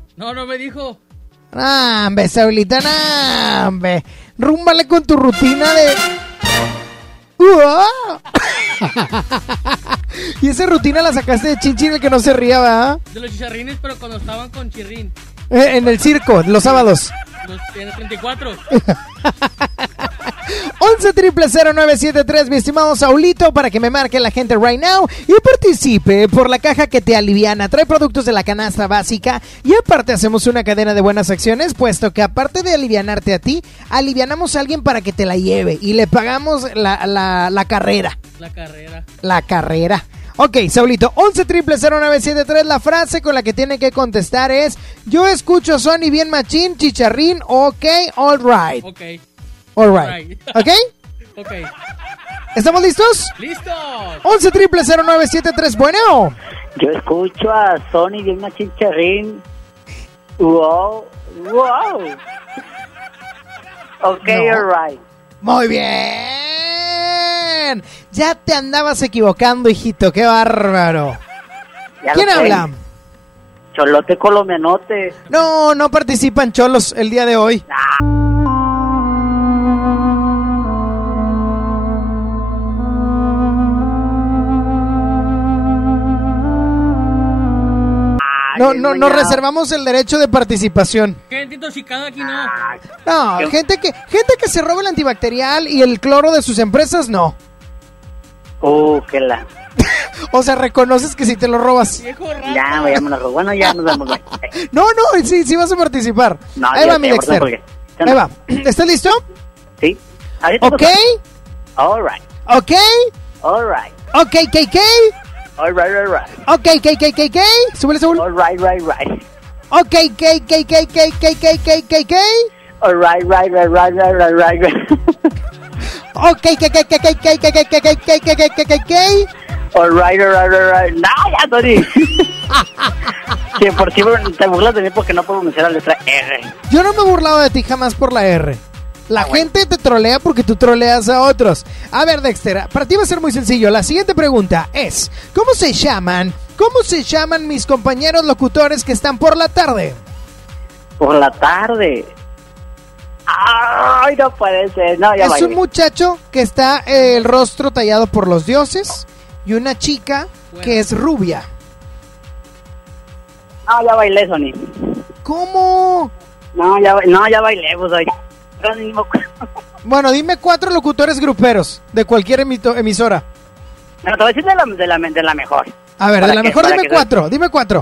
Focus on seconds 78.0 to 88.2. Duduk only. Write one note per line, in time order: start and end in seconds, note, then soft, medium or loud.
78.00 78.49 D4 loud
78.48 79.02 C4 medium
79.01 80.65 B3 loud
80.64 81.14 A3 medium
81.15 82.43 A3 loud
82.76 83.84 B3 loud
83.82 86.46 C4 loud
86.44 86.96 D4 medium
86.94 87.49 C4 loud
87.47 88.19 B3 loud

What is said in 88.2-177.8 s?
No, no, nos mañado. reservamos el derecho de participación. Gente intoxicada aquí no. No, gente que, gente que se roba el antibacterial y el cloro de sus empresas, no. Uh, que la. O sea, reconoces que si te lo robas. Ya, ya me la robó. Bueno, ya nos vemos. bye. No, no, sí, sí vas a participar. No, Ahí ya va mi Dexter. porque- Ahí va. ¿Estás listo? Sí. Ahorita ¿Ok? nos- Alright, ¿Ok? alright. ¿Ok, KK? Alright, alright. ¿Ok, KKKK? Súbele, Saúl. Alright, right, right. ¿Ok, KKKKKKKKK? Alright, right, right, right, right, right, right, right. ¿Ok, KKKKKKKKKKKKK? Alright, alright, alright. No, ya, Tony. Sí, por si te burlas de mí porque no puedo pronunciar la letra R. Yo no me he burlado de ti jamás por la R. La gente te trolea porque tú troleas a otros. A ver, Dexter, para ti va a ser muy sencillo. La siguiente pregunta es, ¿cómo se llaman? ¿Cómo se llaman mis compañeros locutores que están por la tarde? Por la tarde. Ay, no puede ser. No, ya es un muchacho que está eh, el rostro tallado por los dioses y una chica que es rubia. No, ya bailé, Sony. ¿Cómo? No, ya, no, ya bailé, pues hoy. Bueno, dime cuatro locutores gruperos de cualquier emito- emisora. Bueno, te voy a decir de la, de la, de la mejor. A ver, de la que- mejor dime cuatro, dime cuatro.